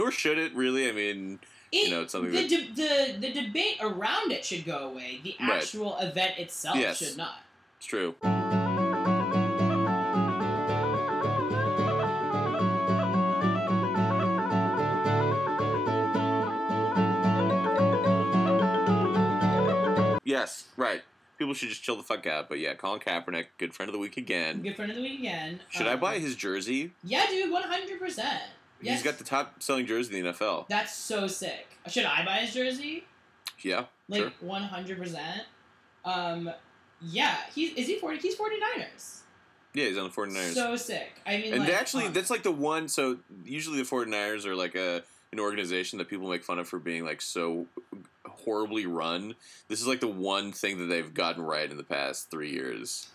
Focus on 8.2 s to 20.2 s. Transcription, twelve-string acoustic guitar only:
X:1
M:4/4
L:1/8
Q:"Swing" 1/4=220
K:A
V:1 name="Twelve-string acoustic guitar"
[A,,F,CEF] [CEF] [A,,F,CEF]2 [F,CEF] [CEF] [A,,F,CEF] [CEF] | [A,,F,CEF] [CEF] [A,,F,CEF]2 [F,CEF] [CEF] [A,,F,CEF] [CEF] | [D,,A,,D,A,DF] [D,A,DF] [D,,A,,D,A,DF]2 [D,A,DF] [D,A,DF] [D,,A,,D,A,DF] [D,A,DF] | [D,,A,,D,A,DF] [D,A,DF] [D,,A,,D,A,DF]2 [D,A,DF] [D,A,DF] [D,,A,,D,A,DF] [D,A,DF] |
[A,,F,CEF] [CEF] [A,,F,CEF]2 [F,CEF] [CEF] [A,,F,CEF] [CEF] | [A,,F,CEF] [CEF] [A,,F,CEF]2 [F,CEF] [CEF] [A,,F,CEF] [CEF] | [D,,A,,D,A,DF] [D,A,DF] [D,,A,,D,A,DF]2 [D,A,DF] [D,A,DF] [D,,A,,D,A,DF] [D,A,DF] | [A,,A,CEA] [CEA] [A,,A,CEA]2 [A,CEA] [CEA] [A,,A,CEA] [CEA] |
[A,,F,CEA] [CEA] [A,,F,CEA]2 [F,CEA] [CEA] [A,,F,CEA] [CEA] | [A,,F,CEA] [CEA] [A,,F,CEA]2 [F,CEA] [CEA] [A,,F,CEA] [CEA] | [D,,A,,F,A,DA] [F,A,DA] [D,,A,,F,A,DA]2 [F,A,DA] [F,A,DA] [D,,A,,F,A,DA] [F,A,DA] |]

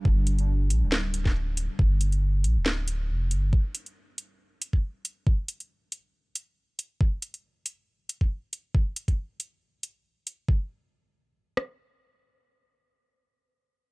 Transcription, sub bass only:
X:1
M:4/4
L:1/16
Q:"Swing 16ths" 1/4=138
K:Gm
V:1 name="Sub bass" clef=bass
G,,,6 B,,, D,,,8 z | G,,,6 B,,, D,,,4- D,,, F,,,2 G,,,2 | z16 | z16 |
z16 | z16 | z16 | z16 |]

